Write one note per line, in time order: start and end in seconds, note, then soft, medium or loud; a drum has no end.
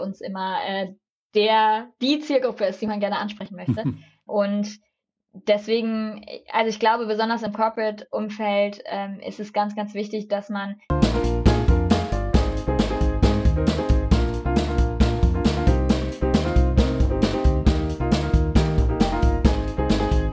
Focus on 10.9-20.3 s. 10.90 10.98 D2 medium
10.90 11.02 D4 medium
10.90 11.02 F4 medium
10.90 11.03 C5 medium
11.01 11.18 A#1 medium
11.01 snare loud
11.01 closed hi-hat loud
11.13 11.35 D4 medium
11.13 11.35 F4 medium
11.13 11.36 A#4 medium
11.13 snare soft
11.24 11.40 A#1 medium
11.24 closed hi-hat medium
11.46 11.62 A#2 medium
11.46 11.60 D4 medium
11.46 11.61 F4 medium
11.46 11.61 G#4 medium
11.46 kick medium
11.46 snare loud
11.46 closed hi-hat medium
11.68 12.01 F2 medium
11.68 11.82 D4 medium
11.68 11.83 F4 medium
11.68 11.83 A#4 medium
11.68 kick medium
11.68 closed hi-hat medium
11.90 12.12 G#4 medium
11.90 12.11 F5 medium
11.90 snare loud
11.90 closed hi-hat medium
12.12 12.28 G1 medium
12.12 12.54 F4 medium
12.12 12.54 D5 medium
12.12 closed hi-hat medium
12.33 12.59 G#1 medium
12.33 12.56 C4 medium
12.33 12.56 D#4 medium
12.33 12.57 G#4 medium
12.33 kick loud
12.33 snare medium
12.33 closed hi-hat medium
12.57 closed hi-hat medium
12.67 12.75 C2 medium
12.67 12.82 C4 medium
12.67 12.82 D#4 medium
12.67 12.83 G#4 medium
12.78 12.95 G#1 medium
12.78 snare loud
12.78 closed hi-hat medium
12.89 13.12 C4 medium
12.89 13.12 D#4 medium
12.89 13.12 G#4 medium
13.01 13.17 G#1 medium
13.01 kick medium
13.01 closed hi-hat medium
13.22 13.39 G#2 medium
13.22 13.45 C4 medium
13.22 13.45 D#4 medium
13.22 13.46 G#4 medium
13.22 kick medium
13.22 snare loud
13.22 closed hi-hat medium
13.45 13.78 D#2 medium
13.45 kick medium
13.45 closed hi-hat medium
13.56 13.71 C4 medium
13.56 13.71 D#4 medium
13.56 13.72 A#4 medium
13.66 snare loud
13.66 closed hi-hat medium
13.77 14.00 C4 medium
13.77 14.00 D#4 medium
13.77 14.01 G#4 medium
13.89 14.06 G#1 medium
13.89 kick medium
13.89 closed hi-hat medium
14.11 14.36 A#1 medium
14.11 14.34 A#3 medium
14.11 14.34 D4 medium
14.11 14.34 F4 medium
14.11 kick loud
14.11 snare loud
14.11 closed hi-hat medium
14.34 closed hi-hat medium
14.45 14.57 C2 medium
14.45 14.60 A#3 medium
14.45 14.60 D4 medium
14.45 14.60 F4 medium
14.56 14.79 D2 medium
14.56 snare loud
14.56 closed hi-hat medium
14.67 14.89 A#3 medium
14.67 14.89 D4 medium
14.67 14.90 F4 medium
14.78 14.95 A#1 medium
14.78 kick medium
14.78 closed hi-hat medium
15.00 15.17 A#2 medium
15.00 15.23 A#3 medium
15.00 15.23 D4 medium
15.00 15.23 F4 medium
15.00 kick medium
15.00 snare loud
15.00 closed hi-hat medium
15.23 15.39 F2 medium
15.23 kick medium
15.23 closed hi-hat medium
15.34 15.49 A#3 medium
15.34 15.49 D4 medium
15.34 15.49 F4 medium
15.44 15.61 D2 medium
15.44 snare loud
15.44 closed hi-hat medium
15.55 15.67 A#3 medium
15.55 15.67 D4 medium
15.55 15.67 F4 medium
15.66 16.08 C2 medium
15.66 16.11 C4 medium
15.66 16.11 D#4 medium
15.66 16.12 G4 medium
15.66 kick medium
15.66 closed hi-hat medium
15.89 snare loud
15.89 closed hi-hat medium
16.12 closed hi-hat medium
16.21 16.30 C2 medium
16.21 16.37 C4 medium
16.21 16.37 D#4 medium
16.21 16.38 G4 medium
16.33 16.50 D#2 medium
16.33 snare loud
16.33 closed hi-hat medium
16.44 16.67 C4 medium
16.44 16.67 D#4 medium
16.44 16.67 F4 medium
16.44 snare soft
16.56 16.79 C2 medium
16.56 kick medium
16.56 closed hi-hat medium
16.76 17.02 C3 medium
16.76 17.00 C4 medium
16.76 17.00 D#4 medium
16.76 17.00 A#4 medium
16.76 kick medium
16.76 snare medium
16.76 closed hi-hat medium
17.00 17.33 G1 medium
17.00 kick medium
17.00 closed hi-hat medium
17.10 17.25 C4 medium
17.10 17.26 D#4 medium
17.10 17.26 G4 medium
17.22 snare loud
17.22 closed hi-hat medium
17.32 17.55 C4 medium
17.32 17.55 D#4 medium
17.32 17.56 G4 medium
17.44 17.61 D2 medium
17.44 kick medium
17.44 closed hi-hat medium
17.65 17.92 D#2 medium
17.65 17.88 A#3 medium
17.65 17.89 D#4 medium
17.65 17.89 G4 medium
17.65 kick loud
17.65 snare medium
17.65 closed hi-hat medium
17.89 closed hi-hat medium
18.00 18.08 C2 medium
18.00 18.15 A#3 medium
18.00 18.15 D#4 medium
18.00 18.15 F4 medium
18.11 18.28 D2 medium
18.11 snare loud
18.11 closed hi-hat medium
18.22 18.45 A#3 medium
18.22 18.45 D#4 medium
18.22 18.45 F4 medium
18.33 18.50 D#2 medium
18.33 kick medium
18.33 closed hi-hat medium
18.55 18.79 D#3 medium
18.55 18.78 A#3 medium
18.55 18.78 D#4 medium
18.55 18.79 G4 medium
18.55 kick medium
18.55 snare loud
18.55 closed hi-hat medium
18.78 18.94 A#1 medium
18.78 kick medium
18.78 closed hi-hat soft
18.89 19.04 A#3 medium
18.89 19.04 D#4 medium
18.89 19.04 G4 medium
19.00 19.16 F1 medium
19.00 19.11 G5 medium
19.00 snare loud
19.00 closed hi-hat medium
19.12 19.34 A#3 medium
19.12 19.34 D#4 medium
19.12 19.35 F4 medium
19.12 19.43 A#5 medium
19.22 19.39 G1 medium
19.22 kick medium
19.22 closed hi-hat medium
19.44 19.69 G#1 medium
19.44 19.67 C4 medium
19.44 19.67 D#4 medium
19.44 19.68 G#4 medium
19.44 kick loud
19.44 snare loud
19.44 closed hi-hat medium
19.67 closed hi-hat medium
19.77 19.86 C2 medium
19.77 19.93 C4 medium
19.77 19.93 D#4 medium
19.77 19.93 G#4 medium
19.89 20.06 G#1 medium
19.89 snare medium
19.89 closed hi-hat medium
19.99 20.22 C4 medium
19.99 20.22 D#4 medium
19.99 20.22 G#4 medium
19.99 snare soft
20.11 20.28 G#1 medium
20.11 kick medium
20.11 closed hi-hat medium